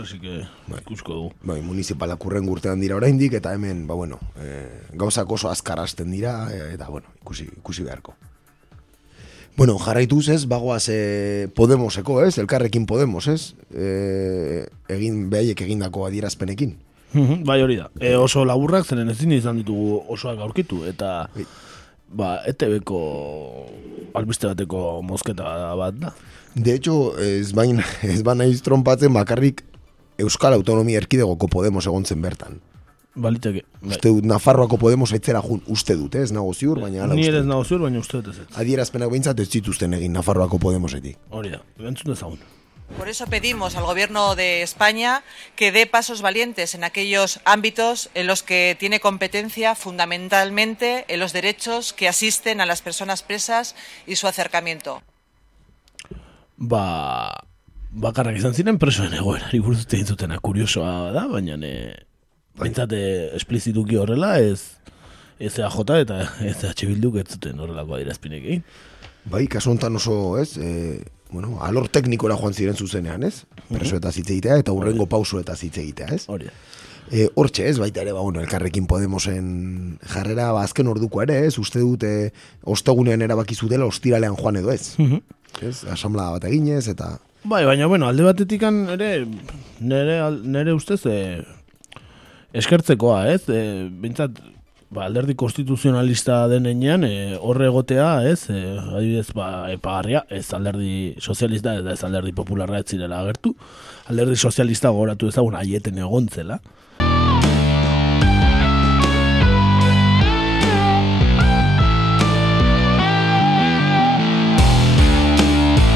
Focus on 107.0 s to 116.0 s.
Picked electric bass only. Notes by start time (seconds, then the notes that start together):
Already playing: E1
107.42 D2
108.22 G1
108.42 C#2
109.41 G1
110.21 A1
110.61 G1
111.21 B1
111.61 G1
111.80 A1
112.60 B1
114.58 E1
114.98 D2
115.77 A1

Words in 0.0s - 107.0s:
así que bai, ikusko dugu. Bai, municipalak urren gurtean dira oraindik eta hemen, ba bueno, e, gauzak oso azkar hasten dira e, eta bueno, ikusi, ikusi beharko. Bueno, jarraituz ez, bagoaz e, Podemoseko ez, elkarrekin Podemos ez, e, egin, behaiek egindako adierazpenekin. bai hori da, e, oso laburrak zenen ezin izan ditugu osoak aurkitu eta... Bai. Ba, ETV-ko albiste bateko mozketa bat da. De hecho, ez bain, ez baina iztrompatzen bakarrik Euskal Autonomia Erkidegoko Podemos egontzen bertan. Baliteke. Bai. Uste dut, Nafarroako Podemos etzera jun, uste dut, ez nago ziur, baina ala Ni ez nago ziur, baina uste dut ez. Adierazpenak behintzat ez zituzten egin Nafarroako Podemosetik. Hori da, bentzun dezagun. Por eso pedimos al Gobierno de España que dé pasos valientes en aquellos ámbitos en los que tiene competencia fundamentalmente en los derechos que asisten a las personas presas y su acercamiento. ba, bakarrak izan ziren presoen egoerari buruz zutena kuriosoa da, baina ne, baintzate esplizituki horrela ez ez EAJ eta ez EH Bilduk ez zuten horrelako adirazpinek egin. Bai, kasu honetan oso, ez, e, bueno, alor teknikora joan ziren zuzenean, ez? Preso eta zitze egitea eta urrengo pauso eta zitze egitea, ez? Hori. E, hortxe ez, baita ere, ba, bueno, elkarrekin Podemosen jarrera, ba, azken orduko ere, ez, uste dute, ostegunean erabakizu dela, ostiralean joan edo ez. Uh ez, asamla bat eginez, eta... Bai, baina, bueno, alde batetikan ere, nere, nere ustez, e, eskertzekoa, ez, e, bintzat, ba, alderdi konstituzionalista denean, e, horre egotea, ez, e, adibidez, ba, epagarria, ez alderdi sozialista, ez, ez alderdi popularra ez zirela agertu, alderdi sozialista goratu ezagun aieten egontzela,